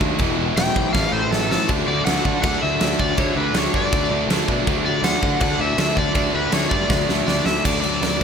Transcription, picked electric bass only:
0.01 0.13 D#2 medium
0.20 0.32 E1 loud
0.37 0.49 E1 loud
0.57 0.69 E1 medium
0.76 0.88 B1 medium
0.94 1.06 A1 loud
1.13 1.25 A1 medium
1.31 1.56 A1 medium
1.69 1.82 D2 medium
1.88 2.01 D2 medium
2.07 2.19 D2 medium
2.25 2.38 D3 medium
2.43 2.56 D2 medium
2.63 2.75 D2 medium
2.81 2.94 D2 loud
3.00 3.12 D2 loud
3.18 3.30 D2 medium
3.36 3.49 D2 loud
3.54 3.67 D2 medium
3.74 3.87 G2 medium
3.93 4.05 D2 medium
4.10 4.23 D2 loud
4.28 4.41 D2 loud
4.48 4.61 B2 medium
4.67 4.80 D2 loud
4.84 4.97 D2 medium
5.03 5.16 D2 loud
5.23 5.35 D3 medium
5.41 5.54 D2 loud
5.59 5.72 D2 medium
5.78 5.91 D2 loud
5.97 6.09 D2 loud
6.15 6.28 D2 loud
6.34 6.47 D2 loud
6.53 6.65 D2 medium
6.71 6.84 G2 medium
6.89 7.02 D2 loud
7.09 7.21 D2 medium
7.28 7.40 D2 medium
7.46 7.59 D2 medium
7.65 7.82 D2 medium
7.84 8.01 D2 medium
8.02 8.19 D2 medium

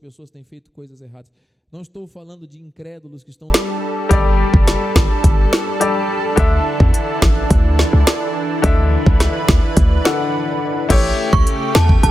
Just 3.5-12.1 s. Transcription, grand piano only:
3.50 4.06 G3 medium
3.50 4.07 G4 medium
3.50 4.07 A4 medium
3.50 4.08 D5 medium
4.09 5.77 G3 medium
4.09 5.77 G4 medium
4.09 5.78 A4 medium
4.09 5.78 D5 medium
5.80 6.37 G3 medium
5.80 6.37 G4 medium
5.80 6.37 A4 medium
5.80 6.38 D5 medium
6.36 8.59 D3 medium
6.36 8.60 D4 medium
6.36 8.60 A4 medium
6.36 8.61 E5 medium
8.62 10.02 D3 medium
8.62 10.02 D4 medium
8.62 10.03 A4 medium
8.62 10.03 E5 medium
10.04 10.90 D3 medium
10.04 10.90 D4 medium
10.04 10.90 A4 medium
10.04 10.91 F#5 medium
10.89 12.11 A3 medium
10.89 12.11 E4 medium
10.89 12.11 G4 medium
10.89 12.11 C#5 medium

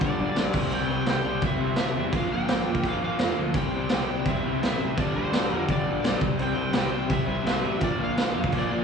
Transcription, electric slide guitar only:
0.02 0.51 D5 medium
0.75 1.06 G5 loud
1.10 1.42 G5 loud
1.46 1.79 E5 medium
1.80 2.15 E5 loud
2.17 2.32 F5 medium
2.33 2.86 G5 loud
2.89 3.03 F5 loud
3.05 3.36 F5 loud
3.56 3.92 G5 loud
3.94 4.25 G5 loud
4.29 4.64 E5 loud
4.66 4.99 E5 loud
5.00 5.16 D5 medium
5.16 5.65 C5 medium
5.70 6.19 D5 medium
6.43 6.77 G5 loud
6.79 7.13 G5 loud
7.11 7.46 E5 medium
7.47 7.83 E5 medium
7.84 8.01 D5 medium
8.04 8.51 F5 medium
8.59 8.84 D5 medium

